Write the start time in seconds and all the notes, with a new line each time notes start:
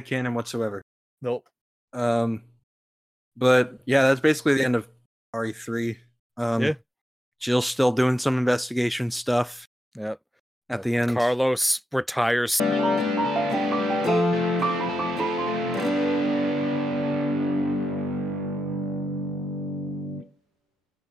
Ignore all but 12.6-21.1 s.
Already playing: G2 D3 G3 A3 B3 D4 G4
12.72 G3
12.79 A5
12.83 A#5
12.97 A3 B3 D4 G4
13.17 A#5
13.25 A4
13.36 F5
13.50 A3 B3 D4 G4 G5
13.72 D6
13.79 G3
13.90 G5
14.04 F3 C4 F4 A4 F5
14.33 A3
14.59 F3 C4 F4 A4 D6
14.80 B5
14.89 A4
14.99 D6
15.17 F3 C4 F4 A4 B5
15.38 C6
15.47 A3
15.74 G2 D3
15.80 G3 B3 D4 G4
15.85 D4 A4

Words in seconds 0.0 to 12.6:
canon whatsoever. Nope. Um, but yeah, that's basically the end of RE3. Um, Yeah. Jill's still doing some investigation stuff Yep. at the end. Carlos retires